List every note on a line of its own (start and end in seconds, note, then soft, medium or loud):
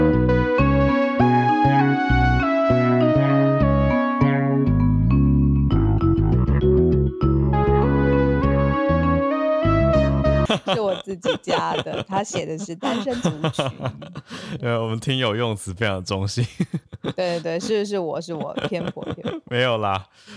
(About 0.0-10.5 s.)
0.00 0.38 D#4 medium
0.00 0.24 B4 loud
0.13 0.40 B1 medium
0.29 0.60 B4 medium
0.58 0.86 C#2 medium
0.58 0.78 C#4 medium
0.58 1.21 C#5 loud
0.89 1.28 B3 medium
1.19 1.46 B2 medium
1.19 1.82 G#5 medium
1.49 1.69 D#4 medium
1.64 1.91 C#3 medium
1.79 2.19 C#4 medium
1.79 2.44 F#5 loud
2.09 2.36 B1 medium
2.40 2.79 C#4 medium
2.40 3.03 E5 loud
2.70 3.11 B2 medium
3.01 3.20 D#4 medium
3.01 3.64 D#5 medium
3.15 3.56 C#3 medium
3.30 3.70 C#4 medium
3.60 3.87 C#2 medium
3.60 4.52 C#5 medium
3.90 4.10 B3 medium
4.21 4.62 C#3 medium
4.21 4.60 B3 medium
4.67 5.11 G#1 medium
4.80 5.00 B3 medium
5.11 5.67 C#2 medium
5.11 5.50 C#4 medium
5.71 5.99 G#1 medium
5.71 5.91 E4 medium
6.01 6.15 F#1 medium
6.01 6.41 E4 medium
6.17 6.30 G#1 medium
6.32 6.45 B1 medium
6.47 6.61 C#2 medium
6.61 6.76 C#2 medium
6.61 7.01 F#4 medium
6.77 6.91 E2 medium
6.92 7.06 C#2 medium
7.21 7.63 C#2 medium
7.21 7.61 E4 medium
7.53 7.84 G#4 medium
7.67 8.39 C#2 medium
7.82 8.02 C#4 medium
7.82 8.43 B4 medium
8.13 8.53 C#4 medium
8.41 8.70 C#2 loud
8.41 9.32 C#5 loud
8.74 8.93 D#4 medium
8.89 9.16 E2 medium
9.03 9.43 C#4 medium
9.31 9.63 D#5 medium
9.61 9.78 G#1 medium
9.61 9.83 E4 medium
9.61 9.93 E5 loud
9.80 9.93 C#2 medium
9.93 10.21 C#2 medium
9.93 10.33 C#4 medium
9.93 10.07 D#5 medium
10.24 10.46 C#2 medium
10.24 10.46 D#5 medium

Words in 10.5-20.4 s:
是我自己家的。他写的是单身族群。对， 我们听友用词非常中性。对对对，是是我是我偏颇偏颇。没有啦，